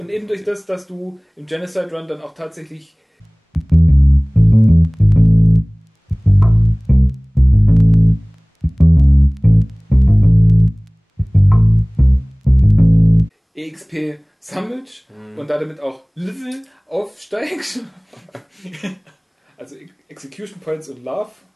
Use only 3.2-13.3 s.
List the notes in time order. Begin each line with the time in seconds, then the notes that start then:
3.56 muted fingered electric bass stroke
3.72 E2
3.88 C#2
4.36 A1
4.52 A2
4.68 E2
5.00 G#1
5.16 A1
6.11 muted fingered electric bass stroke
6.26 G1
6.42 A1
6.89 C2
7.37 C2
7.52 G#1
7.68 A1
8.64 muted fingered electric bass stroke
8.80 E2
8.96 C#2
9.44 A1
9.91 C2
10.07 G#1
10.23 A1
11.19 muted fingered electric bass stroke
11.34 G1
11.51 A1
11.99 C2
12.47 C2
12.62 G#1
12.78 A1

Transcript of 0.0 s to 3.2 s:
Und eben durch das, dass du im Genocide Run dann auch tatsächlich